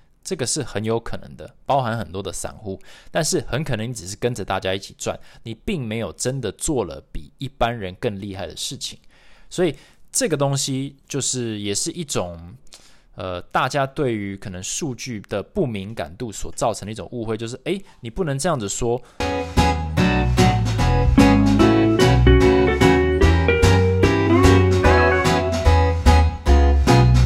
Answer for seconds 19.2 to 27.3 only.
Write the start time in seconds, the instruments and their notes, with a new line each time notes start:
Already playing: upright bass E2, steel-string acoustic guitar E3 B3 C#4 G#4
19.57 upright bass D#2, steel-string acoustic guitar E3 B3 C#4 G#4, snare, hi-hat pedal
19.97 upright bass B1, steel-string acoustic guitar B2 F#3 A3 D4 F#4, brush sweep, snare
20.37 upright bass A1, steel-string acoustic guitar B2 F#3 A3 D4 F#4, snare, hi-hat pedal
20.65 snare
20.78 upright bass E1, steel-string acoustic guitar E3 B3 C#4 G#4, brush sweep, snare
21.05 kick
21.18 upright bass G#1, steel-string acoustic guitar E3 B3 C#4 G#4, hollow-body jazz guitar G#3, snare, hi-hat pedal
21.46 snare
21.59 upright bass A1, steel-string acoustic guitar C#3 E3 A3 C#4 F#4, hollow-body jazz guitar A3, electric slide guitar E4, brush sweep, snare
21.99 upright bass B1, steel-string acoustic guitar C#3 E3 A3 C#4 F#4, hollow-body jazz guitar C#4, snare, hi-hat pedal
22.26 hollow-body jazz guitar C#4, electric slide guitar F#4, kick
22.40 steel-string acoustic guitar C#3 E3 A3 C#4 F#4, brush sweep, snare
22.67 hollow-body jazz guitar F#4, electric slide guitar A4
22.81 upright bass D#2, steel-string acoustic guitar C#3 E3 A3 C#4 F#4, hollow-body jazz guitar C#4, snare, hi-hat pedal
23.21 upright bass E2, steel-string acoustic guitar E3 A#3 C#4 G4 A#4, hollow-body jazz guitar E4, brush sweep, snare
23.48 hollow-body jazz guitar G4, electric slide guitar A#4
23.62 upright bass F#2, steel-string acoustic guitar E3 A#3 C#4 G4 A#4, snare, hi-hat pedal
24.03 upright bass G2, steel-string acoustic guitar E3 A#3 C#4 G4 A#4, hollow-body jazz guitar E4, brush sweep, snare
24.30 hollow-body jazz guitar C#4, electric slide guitar F#4
24.43 upright bass F#2, steel-string acoustic guitar E3 A#3 C#4 G4 A#4, snare, hi-hat pedal
24.71 snare
24.84 upright bass E2, steel-string acoustic guitar E3 B3 C#4 G#4, pedal steel guitar E4 C#5, brush sweep, snare
24.97 pedal steel guitar G#4 E5
25.11 pedal steel guitar C#5 F#5
25.24 upright bass F2, steel-string acoustic guitar E3 B3 C#4 G#4, pedal steel guitar E5, snare, hi-hat pedal
25.52 snare
25.65 upright bass E2, steel-string acoustic guitar E3 B3 C#4 G#4, brush sweep, snare
26.05 upright bass D#2, steel-string acoustic guitar E3 B3 C#4 G#4, snare, hi-hat pedal
26.33 muted upright bass stroke
26.46 upright bass C#2, steel-string acoustic guitar C#3 G#3 B3 F4 G#4, brush sweep, snare
26.87 upright bass B1, steel-string acoustic guitar C#3 G#3 B3 F4 G#4, snare, hi-hat pedal
27.14 snare